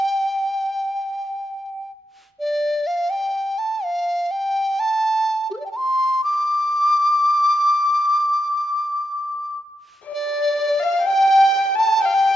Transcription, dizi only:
0, 0, Header, 1, 2, 480
1, 0, Start_track
1, 0, Tempo, 950872
1, 1200, Time_signature, 4, 2, 24, 8
1, 3125, Tempo, 970874
1, 6174, End_track
2, 0, Start_track
2, 0, Title_t, "Dizi"
2, 0, Program_c, 0, 73
2, 0, Note_on_c, 0, 79, 81
2, 963, Note_off_c, 0, 79, 0
2, 1209, Note_on_c, 0, 74, 68
2, 1447, Note_on_c, 0, 77, 67
2, 1455, Note_off_c, 0, 74, 0
2, 1564, Note_on_c, 0, 79, 65
2, 1572, Note_off_c, 0, 77, 0
2, 1809, Note_on_c, 0, 81, 64
2, 1816, Note_off_c, 0, 79, 0
2, 1939, Note_on_c, 0, 77, 66
2, 1947, Note_off_c, 0, 81, 0
2, 2175, Note_on_c, 0, 79, 76
2, 2182, Note_off_c, 0, 77, 0
2, 2420, Note_on_c, 0, 81, 81
2, 2428, Note_off_c, 0, 79, 0
2, 2776, Note_off_c, 0, 81, 0
2, 2779, Note_on_c, 0, 67, 37
2, 2786, Note_on_c, 0, 69, 33
2, 2789, Note_off_c, 0, 67, 0
2, 2807, Note_off_c, 0, 69, 0
2, 2810, Note_on_c, 0, 72, 37
2, 2823, Note_off_c, 0, 72, 0
2, 2826, Note_on_c, 0, 74, 38
2, 2851, Note_off_c, 0, 74, 0
2, 2854, Note_on_c, 0, 79, 43
2, 2864, Note_off_c, 0, 79, 0
2, 2885, Note_on_c, 0, 81, 46
2, 2909, Note_on_c, 0, 84, 72
2, 2917, Note_off_c, 0, 81, 0
2, 3137, Note_off_c, 0, 84, 0
2, 3148, Note_on_c, 0, 86, 88
2, 4800, Note_off_c, 0, 86, 0
2, 5073, Note_on_c, 0, 74, 87
2, 5421, Note_on_c, 0, 77, 83
2, 5428, Note_off_c, 0, 74, 0
2, 5533, Note_on_c, 0, 79, 98
2, 5541, Note_off_c, 0, 77, 0
2, 5884, Note_off_c, 0, 79, 0
2, 5887, Note_on_c, 0, 81, 86
2, 6006, Note_on_c, 0, 79, 101
2, 6014, Note_off_c, 0, 81, 0
2, 6174, Note_off_c, 0, 79, 0
2, 6174, End_track
0, 0, End_of_file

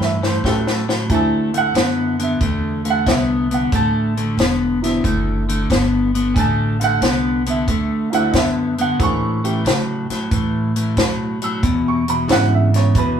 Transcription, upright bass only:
0, 0, Header, 1, 3, 480
1, 0, Start_track
1, 0, Tempo, 658617
1, 799, Time_signature, 4, 2, 24, 8
1, 9614, End_track
2, 0, Start_track
2, 0, Title_t, "Upright bass"
2, 0, Program_c, 0, 32
2, 0, Note_on_c, 0, 43, 84
2, 305, Note_off_c, 0, 43, 0
2, 320, Note_on_c, 0, 45, 79
2, 784, Note_off_c, 0, 45, 0
2, 800, Note_on_c, 0, 38, 76
2, 1264, Note_off_c, 0, 38, 0
2, 1268, Note_on_c, 0, 42, 84
2, 1737, Note_off_c, 0, 42, 0
2, 1753, Note_on_c, 0, 40, 82
2, 2219, Note_off_c, 0, 40, 0
2, 2234, Note_on_c, 0, 36, 89
2, 2699, Note_off_c, 0, 36, 0
2, 2713, Note_on_c, 0, 33, 81
2, 3179, Note_off_c, 0, 33, 0
2, 3187, Note_on_c, 0, 28, 92
2, 3655, Note_off_c, 0, 28, 0
2, 3675, Note_on_c, 0, 30, 80
2, 4139, Note_off_c, 0, 30, 0
2, 4154, Note_on_c, 0, 31, 82
2, 4618, Note_off_c, 0, 31, 0
2, 4633, Note_on_c, 0, 33, 89
2, 5098, Note_off_c, 0, 33, 0
2, 5109, Note_on_c, 0, 36, 91
2, 5576, Note_off_c, 0, 36, 0
2, 5593, Note_on_c, 0, 38, 80
2, 6059, Note_off_c, 0, 38, 0
2, 6073, Note_on_c, 0, 42, 86
2, 6539, Note_off_c, 0, 42, 0
2, 6558, Note_on_c, 0, 45, 79
2, 7021, Note_off_c, 0, 45, 0
2, 7031, Note_on_c, 0, 49, 93
2, 7335, Note_off_c, 0, 49, 0
2, 7516, Note_on_c, 0, 45, 81
2, 7981, Note_off_c, 0, 45, 0
2, 7996, Note_on_c, 0, 47, 82
2, 8462, Note_off_c, 0, 47, 0
2, 8476, Note_on_c, 0, 40, 85
2, 8943, Note_off_c, 0, 40, 0
2, 8951, Note_on_c, 0, 44, 96
2, 9421, Note_off_c, 0, 44, 0
2, 9435, Note_on_c, 0, 42, 81
2, 9614, Note_off_c, 0, 42, 0
2, 9614, End_track
3, 0, Start_track
3, 0, Title_t, "Muted upright bass strokes"
3, 7358, Note_on_c, 9, 29, 39
3, 7430, Note_off_c, 9, 29, 0
3, 9614, End_track
0, 0, End_of_file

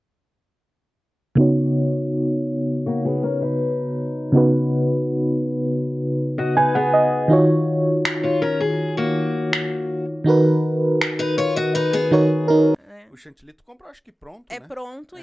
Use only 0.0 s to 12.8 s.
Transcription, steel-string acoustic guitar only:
0, 0, Header, 1, 2, 480
1, 0, Start_track
1, 0, Tempo, 740741
1, 895, Time_signature, 4, 2, 24, 8
1, 8263, End_track
2, 0, Start_track
2, 0, Title_t, "Steel-string acoustic guitar"
2, 0, Program_c, 0, 25
2, 1855, Note_on_c, 0, 66, 67
2, 1860, Note_on_c, 0, 58, 59
2, 1969, Note_off_c, 0, 66, 0
2, 1971, Note_off_c, 0, 58, 0
2, 1976, Note_on_c, 0, 68, 71
2, 1980, Note_on_c, 0, 59, 62
2, 2089, Note_off_c, 0, 68, 0
2, 2092, Note_off_c, 0, 59, 0
2, 2095, Note_on_c, 0, 70, 76
2, 2098, Note_on_c, 0, 61, 60
2, 2209, Note_off_c, 0, 70, 0
2, 2211, Note_off_c, 0, 61, 0
2, 2215, Note_on_c, 0, 71, 61
2, 2219, Note_on_c, 0, 63, 52
2, 2909, Note_off_c, 0, 71, 0
2, 2911, Note_off_c, 0, 63, 0
2, 4135, Note_on_c, 0, 75, 70
2, 4139, Note_on_c, 0, 66, 56
2, 4249, Note_off_c, 0, 75, 0
2, 4251, Note_off_c, 0, 66, 0
2, 4255, Note_on_c, 0, 71, 73
2, 4259, Note_on_c, 0, 63, 64
2, 4369, Note_off_c, 0, 71, 0
2, 4371, Note_off_c, 0, 63, 0
2, 4375, Note_on_c, 0, 68, 71
2, 4379, Note_on_c, 0, 59, 62
2, 4717, Note_off_c, 0, 68, 0
2, 4719, Note_off_c, 0, 59, 0
2, 5335, Note_on_c, 0, 73, 67
2, 5340, Note_on_c, 0, 65, 57
2, 5449, Note_off_c, 0, 73, 0
2, 5451, Note_off_c, 0, 65, 0
2, 5454, Note_on_c, 0, 70, 77
2, 5458, Note_on_c, 0, 61, 62
2, 5568, Note_off_c, 0, 70, 0
2, 5570, Note_off_c, 0, 61, 0
2, 5575, Note_on_c, 0, 68, 75
2, 5803, Note_off_c, 0, 68, 0
2, 5814, Note_on_c, 0, 66, 69
2, 5818, Note_on_c, 0, 58, 62
2, 6508, Note_off_c, 0, 66, 0
2, 6510, Note_off_c, 0, 58, 0
2, 7252, Note_on_c, 0, 71, 70
2, 7256, Note_on_c, 0, 63, 60
2, 7367, Note_off_c, 0, 71, 0
2, 7370, Note_off_c, 0, 63, 0
2, 7374, Note_on_c, 0, 73, 80
2, 7378, Note_on_c, 0, 65, 65
2, 7488, Note_off_c, 0, 73, 0
2, 7490, Note_off_c, 0, 65, 0
2, 7493, Note_on_c, 0, 75, 78
2, 7497, Note_on_c, 0, 66, 65
2, 7608, Note_off_c, 0, 75, 0
2, 7610, Note_off_c, 0, 66, 0
2, 7613, Note_on_c, 0, 71, 80
2, 7617, Note_on_c, 0, 63, 69
2, 7728, Note_off_c, 0, 71, 0
2, 7730, Note_off_c, 0, 63, 0
2, 7732, Note_on_c, 0, 68, 67
2, 7736, Note_on_c, 0, 59, 56
2, 8263, Note_off_c, 0, 59, 0
2, 8263, Note_off_c, 0, 68, 0
2, 8263, End_track
0, 0, End_of_file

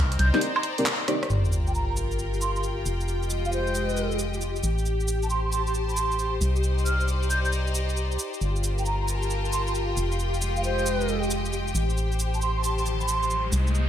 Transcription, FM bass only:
0, 0, Header, 1, 2, 480
1, 0, Start_track
1, 0, Key_signature, -2, "minor"
1, 0, Tempo, 444444
1, 1408, Time_signature, 4, 2, 24, 8
1, 14996, End_track
2, 0, Start_track
2, 0, Title_t, "FM bass"
2, 0, Program_c, 0, 39
2, 0, Note_on_c, 0, 36, 107
2, 185, Note_off_c, 0, 36, 0
2, 209, Note_on_c, 0, 36, 102
2, 339, Note_off_c, 0, 36, 0
2, 1406, Note_on_c, 0, 31, 82
2, 3071, Note_off_c, 0, 31, 0
2, 3088, Note_on_c, 0, 29, 86
2, 4992, Note_off_c, 0, 29, 0
2, 5007, Note_on_c, 0, 33, 85
2, 6912, Note_off_c, 0, 33, 0
2, 6925, Note_on_c, 0, 36, 84
2, 8831, Note_off_c, 0, 36, 0
2, 9088, Note_on_c, 0, 31, 88
2, 10752, Note_off_c, 0, 31, 0
2, 10769, Note_on_c, 0, 29, 83
2, 12672, Note_off_c, 0, 29, 0
2, 12689, Note_on_c, 0, 33, 84
2, 14592, Note_off_c, 0, 33, 0
2, 14607, Note_on_c, 0, 36, 87
2, 14996, Note_off_c, 0, 36, 0
2, 14996, End_track
0, 0, End_of_file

